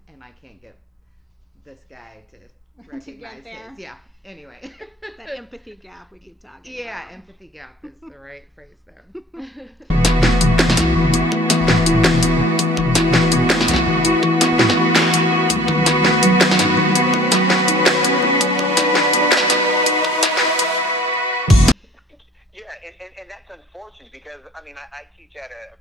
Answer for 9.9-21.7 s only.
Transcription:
Already playing: wobble bass E1, cello section E3 B3 F#4, riser
9.92 mid tom
9.94 mid tom
10.05 kalimba B3, snare, closed hi-hat
10.23 kalimba A3, snare
10.41 kalimba E3, closed hi-hat
10.59 kalimba E3, snare
10.70 snare
10.77 wobble bass B1, kalimba E4, snare, closed hi-hat
10.95 wobble bass F#1, kalimba E3
11.14 kalimba B3, closed hi-hat
11.32 kalimba A3, kick
11.50 kalimba E3, snare, closed hi-hat
11.61 wobble bass D1
11.68 kalimba E3, snare
11.86 kalimba E4, closed hi-hat
12.04 wobble bass E1, kalimba E3, snare
12.23 kalimba B3, closed hi-hat
12.41 kalimba A3
12.59 kalimba E3, kick, closed hi-hat
12.77 wobble bass E1, kalimba E3, kick
12.95 kalimba E4, snare, closed hi-hat
13.14 kalimba E3, snare
13.32 kalimba B3, closed hi-hat
13.50 kalimba A3, snare
13.61 snare
13.68 wobble bass B1, kalimba E3, snare, closed hi-hat
13.71 snare
13.74 snare
13.76 snare
13.86 wobble bass F#1, kalimba E3
14.05 kalimba E4, closed hi-hat
14.23 kalimba E3, kick
14.41 kalimba B3, snare, closed hi-hat
14.52 wobble bass D1
14.59 kalimba A3, snare
14.70 snare
14.77 kalimba E3
14.96 kalimba E3, snare
15.14 kalimba E3, closed hi-hat
15.32 kalimba B3
15.50 wobble bass B1, kalimba A3, kick, closed hi-hat
15.68 wobble bass B1, kalimba D#3, cello section B4, kick
15.86 kalimba B3, snare, closed hi-hat
16.05 kalimba A3, snare
16.23 kalimba F#3, closed hi-hat
16.41 kalimba D#3, snare
16.51 snare
16.59 wobble bass F#2, kalimba D#4, snare, closed hi-hat
16.77 wobble bass C2, kalimba D#3
16.95 kalimba B3, closed hi-hat
17.13 kalimba A3, kick
17.32 kalimba F#3, snare, closed hi-hat
17.42 wobble bass A1
17.50 kalimba D#3, snare
17.68 kalimba D#4, closed hi-hat
17.86 wobble bass B1, kalimba D#3, snare
18.04 kalimba B3, closed hi-hat
18.23 kalimba A3
18.41 kalimba F#3, kick, closed hi-hat
18.59 wobble bass B1, kalimba D#3, kick
18.77 kalimba D#4, snare, closed hi-hat
18.95 kalimba D#3, snare
19.13 kalimba B3, closed hi-hat
19.32 kalimba A3, snare
19.37 snare
19.50 wobble bass F#2, kalimba F#3, snare, closed hi-hat
19.68 wobble bass C2, kalimba D#3
19.86 kalimba D#4, closed hi-hat
20.04 kalimba D#3, kick
20.23 kalimba B3, snare, closed hi-hat
20.33 wobble bass A1, snare
20.41 kalimba A3
20.59 kalimba F#3, closed hi-hat
21.50 wobble bass E1, cello section E3 B3 F#4, kalimba E3, kick, crash, sub drop
21.68 kalimba B3, snare, closed hi-hat

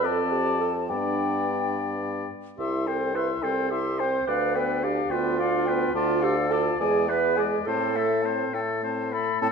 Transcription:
0.03 bassoon F2, french horn C4, clarinet A4, oboe D5, flute A5
0.31 clarinet G4
0.60 clarinet A4
0.88 bassoon G2, french horn B3, clarinet D4, oboe D5, flute G5
2.58 bassoon C2, french horn E4, clarinet G4, oboe E5, flute C6
2.87 french horn C4, clarinet A4, oboe C5, flute G5
3.14 french horn E4, clarinet B4, oboe E5, flute C6
3.42 bassoon C2, french horn C4, clarinet A4, oboe C5, flute G5
3.70 french horn E4, clarinet G4, oboe E5, flute C6
3.99 french horn C4, oboe C5, clarinet C5, flute G5
4.27 bassoon D2, french horn D4, clarinet B4, oboe D5, flute F5
4.55 french horn B3, clarinet A4, oboe B4, flute G5
4.83 french horn D4, clarinet G4, oboe D5, flute F5
5.10 bassoon D2, french horn B3, clarinet F4, oboe B4, flute G5
5.38 french horn D4, oboe D5, flute F5
5.66 french horn B3, oboe B4, flute G5
5.94 bassoon D2, clarinet F4, french horn F4, oboe D5, flute A5
6.21 french horn D4, clarinet G4, oboe A4, flute F5
6.51 french horn F4, clarinet A4, oboe D5, flute A5
6.79 bassoon E2, french horn G#3, clarinet G#4, oboe D5, flute G#5
7.08 french horn B3, clarinet B4, oboe B4, flute E5
7.36 french horn G#3, clarinet G#4, oboe D5, flute G#5
7.52 clarinet G#4
7.65 bassoon A2, french horn C4, clarinet A4, oboe C5, flute A5
7.96 french horn A3, oboe A4, flute E5
8.22 french horn C4, oboe C5, flute A5
8.53 bassoon A2, french horn A3, oboe A4, flute G5
8.83 french horn C4, oboe C5, flute A5
9.12 french horn A3, oboe A4, flute B5
9.41 bassoon A2, clarinet C4, oboe A4, flute A5

